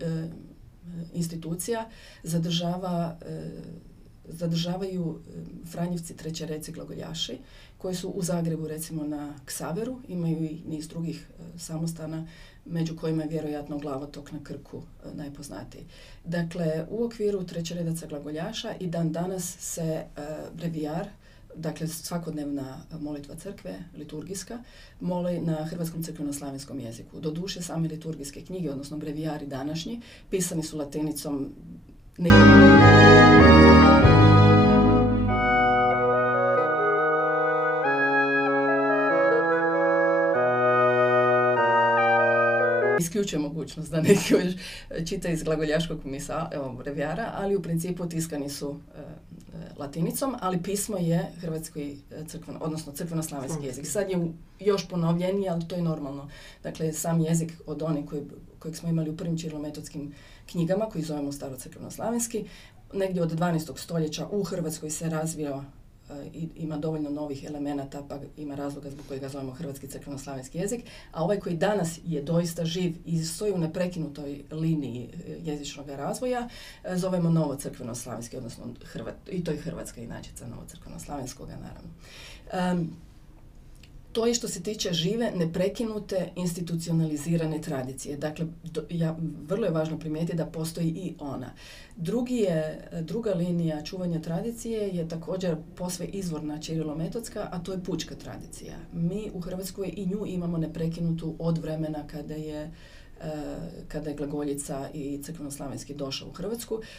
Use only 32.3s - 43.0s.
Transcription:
Already playing: double bass section G#1, cello section G#2, trombone section D#3 G3, french horn section C#4 D#4, bassoon C#4, oboe G4, clarinet G4, violin section B4 C#5, flute D#6
32.40 viola section C#4 G4, violin section A#4
32.60 violin section G#4
32.80 double bass section G#1, cello section G#2, trombone section G#3, bassoon B3, french horn section B3 D#4, oboe G#4, clarinet G#4, violin section D#5, flute D#6
33.01 viola section B3 G#4
33.40 double bass section D#2, cello section D#2, trombone section G3, bassoon C#4, french horn section C#4, viola section C#4 G4, clarinet G4, violin section A#4 A#5, oboe C#5, flute D#6
33.63 viola section C#4 G4
33.83 oboe A#4, violin section G5
34.02 double bass section G#1, cello section G#2, timpani G#2, trombone section D#3 G#3, bassoon B3, french horn section B3, clarinet G#4, violin section B4 G#5, oboe B4, flute D#6
34.25 viola section B3 G#4
34.65 double bass section G#1, cello section G#2, viola section D#4
34.88 viola section C#4
35.08 viola section B3
35.28 bassoon B2, clarinet F#5, oboe F#5, flute D#6
35.93 clarinet B4
36.13 clarinet D#5
36.34 clarinet C#5
36.57 bassoon D#3, clarinet B4
36.77 clarinet G#4
36.99 clarinet A#4
37.20 clarinet B4
37.84 bassoon C#3, oboe G#5, clarinet G#5, flute E6
38.47 clarinet C#5
38.68 clarinet E5
38.90 clarinet D#5
39.09 bassoon E3, clarinet C#5
39.31 clarinet A#4
39.51 clarinet B4
39.73 clarinet C#5
40.34 bassoon B2, clarinet D#5, oboe F#5, flute D#6
41.56 bassoon A#2, oboe G5, clarinet A#5
41.98 clarinet G5
42.19 clarinet D#5
42.60 clarinet B4
42.82 bassoon B2, clarinet G#4, oboe G#5, flute D#6

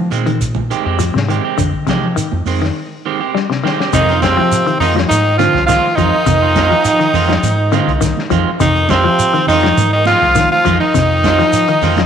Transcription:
0.10 fingered electric bass A#2, clean electric guitar D#3 G#3 C4, muted clean electric guitar stroke, closed hi-hat, high conga, shekere
0.26 clean electric guitar D#3, closed hi-hat, low conga
0.40 kick, closed hi-hat, high conga, shekere
0.55 kick, high conga
0.70 clean electric guitar D#3 G#3 C4 G4, closed hi-hat, shekere
0.85 fingered electric bass F2, clean electric guitar G#3 C4 G4
0.99 clean electric guitar F3, closed hi-hat, high conga, shekere
1.14 fingered electric bass G#2, clean electric guitar C3, snare
1.28 clean electric guitar D#3 G#3 C4 G4, closed hi-hat, shekere
1.44 clean electric guitar G#3 C4 G4
1.58 fingered electric bass F2, clean electric guitar D3, kick, closed hi-hat, high conga, low conga, shekere
1.74 kick
1.87 clean electric guitar C3 D#3 G#3 G4, fingered electric bass F3, kick, snare, closed hi-hat, high conga, low conga, shekere
2.03 fingered electric bass F3
2.16 clean electric guitar D#3, closed hi-hat, high conga, shekere
2.32 fingered electric bass F2, high conga
2.46 fingered electric bass F2, clean electric guitar D#3 G#3 C4, open hi-hat, high conga, shekere
2.62 clean electric guitar D#3, snare
3.06 clean electric guitar D#3 G#3 C4 G4
3.21 clean electric guitar G#3 C4 G4
3.35 clean electric guitar G3, snare
3.50 clean electric guitar C3, snare
3.63 clean electric guitar D#3 G#3 C4 G4, snare
3.79 clean electric guitar G#3 C4 G4, snare
3.92 fingered electric bass F2, clean electric guitar C3 D#3 G#3 C4, trombone section D#3, alto saxophone D#4, tenor saxophone D#4, muted clean electric guitar stroke, kick, closed hi-hat, high conga, shekere
4.09 clean electric guitar C4 F4, snare, closed hi-hat
4.21 trombone section C3, clean electric guitar D#3 G#3 F4, tenor saxophone C4, alto saxophone C4, kick, snare, closed hi-hat, high conga, shekere
4.37 fingered electric bass F3, clean electric guitar F3
4.51 closed hi-hat, high conga, shekere
4.67 clean electric guitar D#3, closed hi-hat
4.78 fingered electric bass F2, trombone section D#3, clean electric guitar D#3 G#3 C4 F4, alto saxophone D#4, tenor saxophone D#4, open hi-hat, low conga, shekere
4.95 clean electric guitar F3, snare, closed hi-hat, high conga
5.07 fingered electric bass G#2, trombone section D#3, alto saxophone D#4, tenor saxophone D#4, closed hi-hat, high conga, shekere
5.37 clean electric guitar D3 D#3 C4 F4, trombone section F3, alto saxophone F4, tenor saxophone F4, snare, closed hi-hat, high conga, shekere
5.54 fingered electric bass C2, kick, snare
5.65 clean electric guitar D#3 G#3, trombone section F3, alto saxophone F4, tenor saxophone F4, high conga, shekere
5.69 clean electric guitar C4 F4, snare, closed hi-hat
5.95 fingered electric bass F2, trombone section D#3, clean electric guitar F3 G#3 C4 F4, tenor saxophone D#4, alto saxophone D#4, muted clean electric guitar stroke, kick, closed hi-hat, low conga, shekere
6.26 fingered electric bass F2, clean electric guitar C3, kick, closed hi-hat, high conga, low conga, shekere
6.42 clean electric guitar G#3 C4 F4
6.56 clean electric guitar G#3 C4 F4, muted clean electric guitar stroke, kick, snare, closed hi-hat, high conga, shekere
6.70 clean electric guitar F3, fingered electric bass F3, closed hi-hat
6.85 closed hi-hat, high conga, shekere
7.00 clean electric guitar D#3, closed hi-hat
7.13 fingered electric bass F2, clean electric guitar D#3 G#3 C4 F4, open hi-hat, low conga, shekere
7.29 clean electric guitar F3, snare, closed hi-hat, high conga
7.43 fingered electric bass G#2, closed hi-hat, high conga, low conga, shekere
7.72 clean electric guitar D3 D#3 G#3 C4 F4, closed hi-hat, high conga, shekere
7.88 fingered electric bass C2, kick, closed hi-hat
8.01 clean electric guitar D#3, snare, closed hi-hat, high conga, shekere
8.17 snare, high conga
8.30 fingered electric bass F2, clean electric guitar D#3 F3 G#3 C4 F4, kick, closed hi-hat, high conga, low conga, shekere
8.59 fingered electric bass F2, clean electric guitar C3, trombone section D#3, alto saxophone D#4, tenor saxophone D#4, kick, closed hi-hat, high conga, low conga, shekere
8.76 closed hi-hat
8.89 trombone section C3, clean electric guitar D#3 G#3 C4 F4, alto saxophone C4, tenor saxophone C4, kick, snare, closed hi-hat, high conga, shekere
9.04 clean electric guitar F3, fingered electric bass F3
9.18 closed hi-hat, high conga, shekere
9.34 clean electric guitar D#3, closed hi-hat
9.47 fingered electric bass F2, trombone section D#3, clean electric guitar D#3 G#3 C4 F4, tenor saxophone D#4, alto saxophone D#4, snare, open hi-hat, low conga, shekere
9.63 clean electric guitar F3, snare, closed hi-hat, high conga
9.77 fingered electric bass G#2, closed hi-hat, high conga, low conga, shekere
9.92 trombone section D#3, alto saxophone D#4, tenor saxophone D#4
10.05 clean electric guitar D#3 G#3 C4 F4, trombone section F3, tenor saxophone F4, alto saxophone F4, closed hi-hat, high conga, shekere
10.22 fingered electric bass C2, kick
10.35 clean electric guitar D#3, snare, closed hi-hat, high conga, shekere
10.50 trombone section F3, tenor saxophone F4, alto saxophone F4, high conga
10.65 fingered electric bass F2, clean electric guitar D#3 F3 G#3 C4 F4, kick, closed hi-hat, high conga, low conga, shekere
10.80 trombone section D#3, alto saxophone D#4, tenor saxophone D#4
10.94 fingered electric bass F2, clean electric guitar C3, kick, snare, closed hi-hat, high conga, shekere
11.24 clean electric guitar D#3 G#3 C4 F4, kick, snare, closed hi-hat, high conga, shekere
11.39 clean electric guitar F3, fingered electric bass F3, snare, closed hi-hat
11.53 closed hi-hat, high conga, shekere
11.68 clean electric guitar D#3, closed hi-hat
11.82 fingered electric bass F2, clean electric guitar D#3 G#3 C4 F4, snare, open hi-hat, low conga, shekere
11.96 clean electric guitar F3, snare, closed hi-hat, high conga

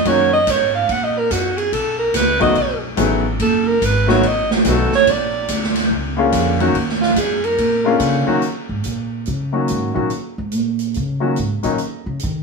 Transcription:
0.05 upright bass F#2, grand piano D#3 F#3 A#3 C#4 F#4, alto saxophone C#5, kick, ride
0.33 alto saxophone D#5
0.47 upright bass G#2, alto saxophone C#5, kick, hi-hat pedal, ride
0.75 alto saxophone F5
0.89 upright bass A#2, alto saxophone F#5, kick, ride
1.04 alto saxophone D#5
1.18 alto saxophone A#4
1.31 upright bass F#2, alto saxophone F#4, kick, hi-hat pedal, ride
1.58 alto saxophone G#4, ride
1.72 upright bass B1, alto saxophone A4, kick, ride
1.99 alto saxophone A#4
2.14 upright bass C#2, alto saxophone B4, kick, snare, hi-hat pedal, ride
2.40 grand piano D#3 F#3 A3 B3 F#4, alto saxophone D#5, kick, ride
2.55 upright bass B1, kick, ride
2.97 upright bass A1, grand piano D#3 F#3 A3 B3 G#4, kick, hi-hat pedal, ride
3.40 upright bass F#1, alto saxophone A4, kick, ride
3.67 alto saxophone A#4
3.82 upright bass G#1, alto saxophone B4, kick, hi-hat pedal, ride
4.07 grand piano D#3 F#3 A3 B3 F#4, alto saxophone C#5, snare
4.23 upright bass A1, alto saxophone D#5, kick, ride
4.51 alto saxophone F#4, snare
4.65 upright bass B1, grand piano D#3 F#3 A3 B3 F#4, kick, hi-hat pedal, ride
4.69 alto saxophone A4
4.92 alto saxophone C#5, muted upright bass stroke, snare
5.07 upright bass A#1, alto saxophone D5, kick, ride
5.48 upright bass D2, kick, hi-hat pedal, ride
5.63 snare
5.75 snare, ride
5.91 upright bass C#2, kick
6.17 grand piano D3 G#3 A#3 C#4 F4
6.32 upright bass F2, kick, hi-hat pedal, ride
6.60 grand piano D#3 F#3 A#3 C#4 F#4, ride
6.74 upright bass D#2, kick, ride
6.89 snare
7.02 alto saxophone F4, snare
7.16 upright bass F#2, alto saxophone G#4, kick, hi-hat pedal, ride
7.44 alto saxophone A#4, ride
7.58 upright bass A#2, kick, ride
7.85 grand piano D3 G#3 A#3 C#4 F4
8.00 upright bass C#3, kick, hi-hat pedal, ride
8.27 grand piano D#3 F#3 A#3 C#4 F#4, muted upright bass stroke
8.42 closed hi-hat
8.69 upright bass G#2
8.84 upright bass A#2, closed hi-hat
9.26 upright bass C#3, closed hi-hat
9.52 grand piano D#3 F#3 A#3 C#4 F#4
9.68 upright bass G#2, closed hi-hat
9.94 upright bass A#2, grand piano D#3 F#3 A#3 C#4 F#4
10.10 closed hi-hat
10.38 upright bass G#2
10.52 upright bass A#2, closed hi-hat
10.79 closed hi-hat
10.94 upright bass C#3, closed hi-hat
11.20 grand piano D#3 F#3 A#3 C#4 F#4
11.36 upright bass G#2, closed hi-hat
11.63 upright bass A#2, grand piano D#3 F#3 A#3 C#4 D#4, closed hi-hat
11.78 closed hi-hat
12.06 upright bass C#3
12.19 closed hi-hat
12.23 upright bass D#3

